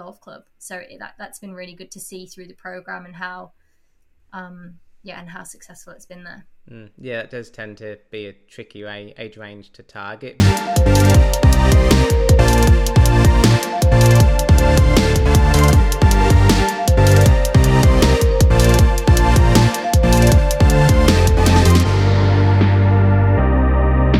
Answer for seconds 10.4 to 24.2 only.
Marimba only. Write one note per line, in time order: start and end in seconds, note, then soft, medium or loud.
10.67 10.74 F5 medium
10.76 10.82 C5 medium
10.86 10.92 C5 medium
11.05 11.18 D5 medium
11.72 11.87 C5 medium
12.00 12.07 A#4 medium
12.19 12.48 C5 medium
13.72 13.80 F5 medium
13.82 13.88 C5 medium
13.91 13.98 C5 medium
14.11 14.24 D5 medium
14.58 14.65 C5 medium
14.68 14.74 C5 medium
14.97 15.25 A4 medium
16.78 16.86 F5 medium
16.88 16.94 C5 medium
16.97 17.03 C5 medium
17.16 17.30 D5 medium
17.83 17.98 C5 medium
18.02 18.09 A#4 medium
18.12 18.18 A#4 medium
18.31 18.60 C5 medium
19.84 19.92 F5 medium
19.94 20.00 C5 medium
20.03 20.09 C5 medium
20.22 20.35 D5 medium
20.70 20.76 C5 medium
20.79 20.86 C5 medium
20.89 21.04 C5 medium
21.08 21.37 A4 medium